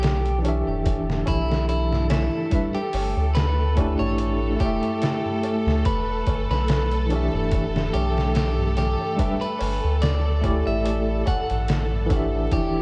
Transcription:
Already playing: analog synth bass B1, clean electric guitar G4, string machine A4
0.02 snare, closed hi-hat, tabla na
0.25 closed hi-hat, tabla na
0.39 tine electric piano E3 D4
0.44 tine electric piano G4, closed hi-hat, tabla na
0.49 tine electric piano E5
0.67 analog synth bass E1, tabla na, tabla ge
0.85 kick, closed hi-hat, tabla na
1.08 snare, tabla na, tabla ge
1.26 analog synth bass B1, clean electric guitar E4, kick, closed hi-hat, tabla na
1.50 snare, tabla na
1.69 clean electric guitar E4, closed hi-hat, tabla na
1.91 snare, tabla na, tabla ge
2.10 clean electric guitar E4, snare, closed hi-hat, tabla na
2.32 tabla na
2.50 tine electric piano G3 D4 B4, kick, closed hi-hat, tabla na
2.55 tine electric piano E5
2.75 clean electric guitar G4, closed hi-hat, tabla na
2.93 analog synth bass G1, open hi-hat, tabla na
3.17 analog synth bass D2, tabla na
3.35 clean electric guitar B4, snare, closed hi-hat, tabla na
3.58 tabla na
3.75 tine electric piano A3 E4 G4, kick, closed hi-hat, tabla na
3.80 tine electric piano D4
3.99 analog synth bass A1, clean electric guitar C#5, tabla na, tabla ge
4.18 closed hi-hat, tabla na
4.42 tabla na
4.56 analog synth bass E1, tine electric piano A3 E4, kick, closed hi-hat
4.60 clean electric guitar G4, tine electric piano G4, tabla na
4.66 tine electric piano E5
4.83 closed hi-hat, tabla na, tabla ge
5.02 snare, closed hi-hat, tabla na
5.25 tabla na, tabla ge
5.43 closed hi-hat, tabla na
5.66 analog synth bass D2, snare, tabla na
5.85 analog synth bass E1, clean electric guitar B4, kick, closed hi-hat, tabla na
6.09 tabla na
6.27 analog synth bass G1, kick, closed hi-hat, tabla na
6.50 analog synth bass B1, clean electric guitar B4, snare, tabla na
6.68 snare, closed hi-hat, tabla na
6.91 closed hi-hat, tabla na
7.06 tine electric piano E3 D4
7.10 tine electric piano G4, closed hi-hat, tabla na
7.16 tine electric piano E5
7.33 analog synth bass E1, tabla na, tabla ge
7.51 kick, closed hi-hat, tabla na
7.75 snare, tabla na, tabla ge
7.93 analog synth bass B1, clean electric guitar G4, closed hi-hat, tabla na
8.16 snare, tabla na
8.35 clean electric guitar G4, snare, closed hi-hat, tabla na
8.58 tabla na, tabla ge
8.77 clean electric guitar G4, snare, closed hi-hat, tabla na
9.00 tabla na
9.16 tine electric piano G3 D4 B4, kick, closed hi-hat, tabla na
9.21 tine electric piano E5
9.41 clean electric guitar B4, closed hi-hat, tabla na
9.59 analog synth bass G1, open hi-hat, tabla na
9.83 analog synth bass D2, tabla na
10.02 clean electric guitar D5, snare, closed hi-hat, tabla na
10.25 tabla na
10.41 tine electric piano A3 E4 G4, kick, closed hi-hat, tabla na
10.47 tine electric piano D5
10.66 analog synth bass A1, clean electric guitar E5, tabla na, tabla ge
10.84 closed hi-hat, tabla na
11.08 tabla na
11.26 clean electric guitar F#5, kick, closed hi-hat, tabla na
11.50 analog synth bass A1, closed hi-hat, tabla na, tabla ge
11.68 snare, closed hi-hat, tabla na
11.92 tabla na, tabla ge
12.06 tine electric piano E3 D4
12.10 tine electric piano G4, kick, closed hi-hat, tabla na
12.16 tine electric piano E5
12.34 tabla na
12.51 analog synth bass E1, celesta E4, string machine E4, clean electric guitar G4, kick, closed hi-hat, tabla na
12.76 tabla na

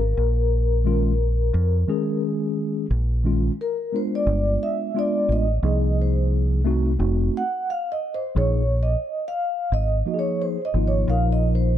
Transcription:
Already playing: fingered electric bass G#1, vibraphone A#4
0.17 fingered electric bass A#1
0.85 tine electric piano D#3 G#3 C#4 F4
1.54 fingered electric bass F2
1.87 tine electric piano D#3 G#3 C#4 G#4
2.90 fingered electric bass A#1
3.24 tine electric piano D#3 G#3 C#4 F4
3.61 vibraphone A#4
3.93 tine electric piano G#3 B3 D4 F4, vibraphone C5
4.15 vibraphone D5
4.27 fingered electric bass G1
4.63 vibraphone E5
4.94 tine electric piano G#3 B3 D4 F4
4.99 vibraphone D5
5.29 fingered electric bass A1, vibraphone D#5
5.63 fingered electric bass C2, tine electric piano F3 A#3 D#4 G#4
6.02 vibraphone C5
6.64 tine electric piano A3 C4 D#4 F#4
6.98 fingered electric bass F1, tine electric piano A3 C4 D#4 F#4
7.37 vibraphone F#5
7.70 vibraphone F5
7.92 vibraphone D#5
8.14 vibraphone C5
8.35 fingered electric bass A#1, tine electric piano F3 A#3 D#4 G#4, vibraphone C#5
8.83 vibraphone D#5
9.28 vibraphone F5
9.72 fingered electric bass G#1, vibraphone D#5
10.06 tine electric piano F3 A#3 D#4 F#4
10.14 tine electric piano G#4
10.19 vibraphone C#5
10.42 vibraphone C5
10.65 vibraphone D#5
10.74 fingered electric bass G#1, tine electric piano F3 A#3 D#4 F4
10.88 vibraphone C#5
11.08 fingered electric bass A#1, tine electric piano F3 A#3 D#4 A#4, vibraphone F5
11.32 vibraphone D#5
11.55 vibraphone C5

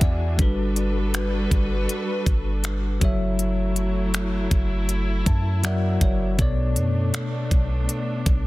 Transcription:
Already playing: string section E3 B3 D4 E4 F#4 G#4, tine electric piano E5 F#5 G#5
0.01 808-style bass E2, tine electric piano D5, kick, closed hi-hat
0.37 808-style bass G1, tine electric piano G3 D4 F#4 A4, string section G3 F#4 A4 B4, kick, closed hi-hat
0.42 tine electric piano B4
0.76 closed hi-hat
1.14 finger snap, closed hi-hat
1.51 808-style bass G1, kick, closed hi-hat
1.89 closed hi-hat
2.26 808-style bass G1, kick, closed hi-hat
2.64 finger snap, closed hi-hat
3.00 808-style bass F#1, tine electric piano F#3 F#4 A4 C#5, string section F#3 A3 E4, kick, closed hi-hat
3.05 tine electric piano E5
3.39 closed hi-hat
3.76 closed hi-hat
4.14 finger snap, closed hi-hat
4.51 808-style bass F#1, kick, closed hi-hat
4.89 closed hi-hat
5.26 808-style bass F#2, tine electric piano A5, kick, closed hi-hat
5.63 string section F#3 A#3, tine electric piano F#3 F#4 A#4 D5 E5 F#5, finger snap, closed hi-hat
6.01 808-style bass F#1, tine electric piano C#5, kick, closed hi-hat
6.37 808-style bass B1, tine electric piano B2 B3 A4 C#5, string section A3 B3 D4, kick, closed hi-hat
6.42 tine electric piano D5
6.76 808-style bass F#2, closed hi-hat
7.14 finger snap, closed hi-hat
7.51 808-style bass B1, kick, closed hi-hat
7.89 closed hi-hat
8.26 808-style bass B1, kick, closed hi-hat

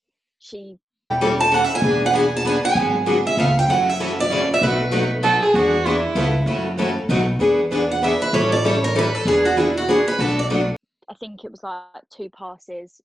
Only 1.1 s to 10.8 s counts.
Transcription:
Already playing: upright bass E1, steel-string acoustic guitar G5
1.21 steel-string acoustic guitar E3 G3 C#4 E4 A4
1.40 steel-string acoustic guitar A5
1.51 steel-string acoustic guitar E3 G3 C#4 E4 A4 F#5
1.64 steel-string acoustic guitar E5
1.75 steel-string acoustic guitar G#5
1.82 upright bass E1, steel-string acoustic guitar E3 B3 D4 G#4 B4
2.06 steel-string acoustic guitar F#5
2.13 steel-string acoustic guitar E3 B3 D4 G#4 B4 G#5
2.37 steel-string acoustic guitar A5
2.45 steel-string acoustic guitar E3 B3 D4 G#4 B4 G#5
2.65 steel-string acoustic guitar G#5
2.75 upright bass G#1, steel-string acoustic guitar D3 F#3 B3 F#4 G#4
3.07 steel-string acoustic guitar D3 F#3 B3 F#4 G#4
3.27 steel-string acoustic guitar E5
3.37 upright bass C#2, steel-string acoustic guitar C#3 A3 B3 F4 A4 B4 F5
3.59 steel-string acoustic guitar G5
3.68 upright bass F#2, steel-string acoustic guitar C#3 E3 F#3 A3 C#4 E4 F#4 A4 F#5
3.89 steel-string acoustic guitar E5
4.00 steel-string acoustic guitar C#3 E3 F#3 A3 C#4 E4 F#4 A4
4.20 steel-string acoustic guitar D5
4.30 steel-string acoustic guitar C#3 E3 F#3 A3 C#4 E4 F#4 A4
4.54 steel-string acoustic guitar E5
4.61 upright bass B1, steel-string acoustic guitar B2 F#3 A3 D#4 F#4 B4
4.92 steel-string acoustic guitar B2 F#3 A3 D#4 F#4 B4
5.24 steel-string acoustic guitar B2 F#3 A3 D#4 F#4 B4, violin A4
5.42 violin G#4
5.54 upright bass E2, steel-string acoustic guitar E3 B3 D4 G#4 B4, violin F#4
5.85 steel-string acoustic guitar E3 B3 D4 G#4 B4, violin E4
6.15 upright bass C#2, steel-string acoustic guitar C#3 A3 B3 F4 A4 B4
6.46 upright bass F#2, steel-string acoustic guitar C#3 E3 F#3 A3 C#4 E4 F#4 A4
6.78 steel-string acoustic guitar C#3 E3 F#3 A3 C#4 E4 F#4 A4
7.09 upright bass B1, steel-string acoustic guitar B2 F#3 A3 D#4 F#4 B4
7.39 upright bass E2, steel-string acoustic guitar E3 B3 D4 G#4 B4
7.71 steel-string acoustic guitar E3 B3 D4 G#4 B4
7.92 steel-string acoustic guitar F#5
8.02 steel-string acoustic guitar E3 B3 D4 G#4 B4 E5
8.22 steel-string acoustic guitar B4
8.32 upright bass A1, steel-string acoustic guitar E3 G3 C#4 E4 A4 C#5
8.52 steel-string acoustic guitar D5
8.64 steel-string acoustic guitar E3 G3 C#4 E4 A4 C#5
8.84 steel-string acoustic guitar A#4
8.95 steel-string acoustic guitar E3 G3 C#4 E4 A4 B4
9.15 steel-string acoustic guitar A4
9.25 upright bass E1, steel-string acoustic guitar E3 B3 D4 G#4 B4
9.45 steel-string acoustic guitar F#4
9.57 steel-string acoustic guitar E3 B3 D4 E4 G#4 B4
9.77 steel-string acoustic guitar F#4
9.88 steel-string acoustic guitar E3 B3 D4 G#4 B4
10.08 steel-string acoustic guitar B4
10.19 upright bass B1, steel-string acoustic guitar B2 F#3 A3 D4 F#4 A4 B4
10.39 steel-string acoustic guitar D5
10.50 steel-string acoustic guitar B2 F#3 A3 D4 F#4 B4

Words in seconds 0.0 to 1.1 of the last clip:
she